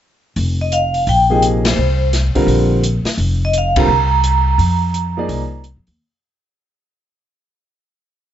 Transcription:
0.36 F1, open hi-hat
0.61 D#5
0.72 F5, closed hi-hat
0.94 open hi-hat
1.07 A#1 G5, open hi-hat
1.30 C3 F3 A#3 D#4 G#4
1.42 closed hi-hat
1.65 snare, ride
1.69 C5
1.77 C2
2.13 snare, closed hi-hat
2.35 D3 G3 C4 F4 A#4, muted upright bass stroke, kick, open hi-hat
2.47 A#1, open hi-hat
2.83 closed hi-hat
3.04 muted upright bass stroke, snare, open hi-hat
3.18 F1, open hi-hat
3.45 D#5
3.53 closed hi-hat
3.58 F5
3.76 D3 G3 C4 F4 A#4 A#5, kick, ride
3.88 C2
4.24 closed hi-hat
4.58 F2, open hi-hat
4.94 closed hi-hat
5.17 F3 A#3 D#4 G#4 D5
5.28 C2, open hi-hat
5.64 closed hi-hat
5.77 F2
5.87 D#2, open hi-hat

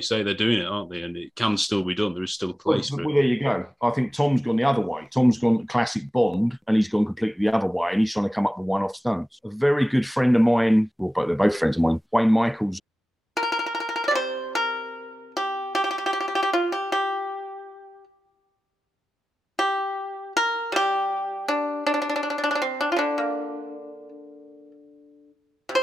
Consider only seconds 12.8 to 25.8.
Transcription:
13.37 A#4
13.43 A#4
13.52 A#4
13.59 A#4
13.66 A#4
13.75 A#4
13.80 A#4
13.89 A#4
13.96 A#4
14.04 A#4 D5
14.11 C3
14.15 C5
14.55 A#4
15.37 G4
15.75 G4
15.84 G4
15.91 G4
15.98 G4
16.06 G4
16.13 G4
16.20 G4
16.28 G4
16.35 G4
16.43 G4
16.53 F4
16.72 G4
16.92 G4
19.59 G4
20.37 A#4
20.72 G3 G4
21.48 D4
21.87 D4
21.94 D4
22.02 D4
22.09 D4
22.16 D4
22.23 D4
22.30 D4
22.38 D4
22.44 D4
22.51 D4
22.55 D4
22.62 C4
22.81 D4
22.92 F4
22.97 D3 D4
23.18 A#3
25.69 C3
25.75 C5

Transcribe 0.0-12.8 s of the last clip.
say, they're doing it, aren't they? And it can still be done. There is still a place well, for well, there you go. I think Tom's gone the other way. Tom's gone classic Bond, and he's gone completely the other way, and he's trying to come up with one-off stunts. A very good friend of mine, well, both they're both friends of mine, Wayne Michaels